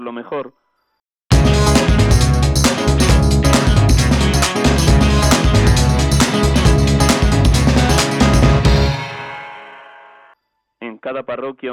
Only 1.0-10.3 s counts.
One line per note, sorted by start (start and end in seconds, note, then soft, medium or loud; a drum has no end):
1.32 1.62 C#2 medium
1.32 1.43 C#3 medium
1.32 1.64 G#3 medium
1.32 1.64 C#4 medium
1.32 1.64 E4 medium
1.32 1.64 G#4 medium
1.32 kick loud
1.32 closed hi-hat medium
1.32 tambourine medium
1.44 1.75 G#3 loud
1.44 snare soft
1.44 tambourine soft
1.53 open hi-hat medium
1.66 1.74 C#2 medium
1.66 1.85 G#3 medium
1.66 1.85 C#4 medium
1.66 1.85 E4 medium
1.66 1.85 G#4 loud
1.66 closed hi-hat soft
1.66 tambourine medium
1.75 1.84 E3 medium
1.75 snare loud
1.75 clap loud
1.75 closed hi-hat medium
1.75 tambourine medium
1.88 1.95 G#3 medium
1.88 kick loud
1.88 tambourine soft
1.98 2.16 G#1 medium
1.98 2.42 B2 medium
1.98 2.12 G#3 medium
1.98 2.12 C#4 medium
1.98 2.12 E4 medium
1.98 2.12 G#4 medium
1.98 snare soft
1.98 closed hi-hat medium
2.11 kick medium
2.11 tambourine medium
2.20 2.50 C#2 medium
2.20 closed hi-hat medium
2.20 tambourine medium
2.33 tambourine soft
2.43 2.56 G#3 medium
2.43 2.56 C#4 medium
2.43 2.56 E4 medium
2.43 2.56 G#4 medium
2.43 closed hi-hat medium
2.55 2.63 C#2 medium
2.55 tambourine medium
2.65 snare loud
2.65 clap loud
2.65 closed hi-hat medium
2.65 tambourine medium
2.78 2.83 G#3 medium
2.78 2.96 G#3 medium
2.78 2.96 C#4 medium
2.78 2.96 E4 medium
2.78 2.96 G#4 medium
2.78 tambourine soft
2.87 3.05 C#2 medium
2.87 closed hi-hat medium
3.00 3.08 F#3 loud
3.00 snare medium
3.00 tambourine medium
3.09 3.39 C#2 loud
3.09 3.14 E3 medium
3.09 3.41 G#3 medium
3.09 3.41 C#4 medium
3.09 3.41 E4 medium
3.09 3.41 G#4 medium
3.09 kick loud
3.09 closed hi-hat medium
3.09 tambourine medium
3.22 tambourine soft
3.31 closed hi-hat medium
3.44 3.52 C#2 medium
3.44 3.65 C#3 loud
3.44 3.62 G#3 medium
3.44 3.62 C#4 medium
3.44 3.62 E4 medium
3.44 3.62 G#4 loud
3.44 tambourine medium
3.54 snare loud
3.54 clap loud
3.54 closed hi-hat medium
3.54 tambourine medium
3.67 3.72 G#3 medium
3.67 kick medium
3.67 tambourine soft
3.76 3.94 G#1 medium
3.76 3.84 C#3 medium
3.76 3.89 G#3 medium
3.76 3.89 C#4 medium
3.76 3.89 E4 medium
3.76 3.89 G#4 medium
3.76 closed hi-hat medium
3.89 kick loud
3.89 tambourine medium
3.98 4.28 C#2 medium
3.98 4.06 B2 loud
3.98 closed hi-hat medium
3.98 tambourine medium
4.11 snare medium
4.11 tambourine soft
4.21 4.32 F#3 medium
4.21 4.34 G#3 medium
4.21 4.34 C#4 medium
4.21 4.34 E4 medium
4.21 4.34 G#4 medium
4.21 closed hi-hat medium
4.33 4.41 C#2 medium
4.33 4.42 C#3 medium
4.33 tambourine medium
4.43 4.51 F#3 loud
4.43 clap loud
4.43 closed hi-hat medium
4.43 tambourine medium
4.55 4.64 B2 medium
4.55 4.73 G#3 medium
4.55 4.73 C#4 medium
4.55 4.74 E4 medium
4.55 4.74 G#4 loud
4.55 tambourine soft
4.64 4.83 C#2 medium
4.64 4.73 C#3 medium
4.64 snare loud
4.64 closed hi-hat medium
4.78 4.84 E3 loud
4.78 tambourine medium
4.87 5.18 C#2 loud
4.87 8.39 C#3 medium
4.87 4.99 C#3 medium
4.87 8.40 E3 medium
4.87 5.19 G#3 medium
4.87 8.40 G#3 medium
4.87 5.19 C#4 medium
4.87 5.19 E4 medium
4.87 8.39 E4 medium
4.87 5.19 G#4 medium
4.87 kick loud
4.87 closed hi-hat medium
4.87 tambourine medium
5.00 5.31 G#3 loud
5.00 snare soft
5.00 tambourine soft
5.10 open hi-hat medium
5.22 5.30 C#2 medium
5.22 5.40 G#3 loud
5.22 5.40 C#4 medium
5.22 5.40 E4 medium
5.22 5.40 G#4 loud
5.22 closed hi-hat soft
5.22 tambourine medium
5.32 5.40 E3 medium
5.32 snare loud
5.32 clap loud
5.32 closed hi-hat medium
5.32 tambourine medium
5.44 5.50 G#3 medium
5.44 kick medium
5.44 tambourine soft
5.53 5.72 G#1 medium
5.53 5.98 B2 medium
5.53 5.67 G#3 medium
5.53 5.67 C#4 medium
5.53 5.67 E4 medium
5.53 5.67 G#4 medium
5.53 snare soft
5.53 closed hi-hat medium
5.67 kick loud
5.67 tambourine medium
5.76 6.06 C#2 medium
5.76 closed hi-hat loud
5.76 tambourine medium
5.89 tambourine soft
5.99 6.12 G#3 medium
5.99 6.12 C#4 medium
5.99 6.12 E4 medium
5.99 6.12 G#4 medium
5.99 closed hi-hat medium
6.11 6.18 C#2 medium
6.11 tambourine medium
6.21 snare loud
6.21 clap loud
6.21 closed hi-hat medium
6.21 tambourine medium
6.33 6.51 G#3 medium
6.33 6.39 G#3 medium
6.33 6.51 C#4 medium
6.33 6.51 E4 medium
6.33 6.51 G#4 loud
6.33 tambourine soft
6.43 6.60 C#2 medium
6.43 closed hi-hat medium
6.56 6.64 F#3 loud
6.56 snare medium
6.56 tambourine medium
6.65 6.95 C#2 loud
6.65 6.70 E3 medium
6.65 6.97 G#3 medium
6.65 6.97 C#4 medium
6.65 6.97 E4 medium
6.65 6.97 G#4 medium
6.65 kick loud
6.65 closed hi-hat medium
6.65 tambourine medium
6.78 tambourine soft
6.87 closed hi-hat medium
7.00 7.07 C#2 loud
7.00 7.21 C#3 loud
7.00 7.18 G#3 medium
7.00 7.18 C#4 medium
7.00 7.18 E4 medium
7.00 7.18 G#4 loud
7.00 tambourine medium
7.09 snare loud
7.09 clap loud
7.09 closed hi-hat loud
7.09 tambourine medium
7.22 7.28 G#3 medium
7.22 kick loud
7.22 tambourine soft
7.32 7.49 G#1 medium
7.32 7.39 C#3 medium
7.32 7.45 G#3 medium
7.32 7.45 C#4 medium
7.32 7.45 E4 medium
7.32 7.45 G#4 medium
7.32 closed hi-hat medium
7.45 kick loud
7.45 tambourine medium
7.54 7.84 C#2 medium
7.54 7.62 B2 loud
7.54 closed hi-hat medium
7.54 tambourine medium
7.67 snare medium
7.67 tambourine soft
7.76 7.88 B3 medium
7.76 snare loud
7.76 closed hi-hat medium
7.89 7.96 C#2 medium
7.89 7.98 E3 medium
7.89 8.18 G#3 medium
7.89 8.18 C#4 medium
7.89 8.18 E4 medium
7.89 8.18 G#4 loud
7.89 snare soft
7.89 tambourine medium
7.98 8.10 C#3 medium
7.98 clap loud
7.98 closed hi-hat medium
7.98 tambourine medium
8.11 8.20 C#3 medium
8.11 tambourine soft
8.20 8.38 C#2 medium
8.20 8.25 G#3 medium
8.20 8.40 G#3 medium
8.20 8.40 C#4 medium
8.20 8.40 E4 medium
8.20 8.40 G#4 loud
8.20 snare loud
8.20 closed hi-hat medium
8.33 8.37 B2 medium
8.33 kick medium
8.33 tambourine medium
8.42 8.56 C#2 loud
8.42 8.57 C#3 medium
8.42 8.64 C#3 medium
8.42 8.64 E3 medium
8.42 8.56 G#3 medium
8.42 8.64 G#3 medium
8.42 8.56 C#4 medium
8.42 8.56 E4 medium
8.42 8.64 E4 medium
8.42 8.56 G#4 medium
8.42 kick loud
8.42 snare medium
8.65 8.86 C#2 loud
8.65 8.86 C#3 medium
8.65 8.82 G#3 medium
8.65 8.82 C#4 medium
8.65 8.82 E4 medium
8.65 8.82 G#4 loud
8.65 kick loud
8.65 crash medium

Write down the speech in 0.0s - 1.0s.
lo mejor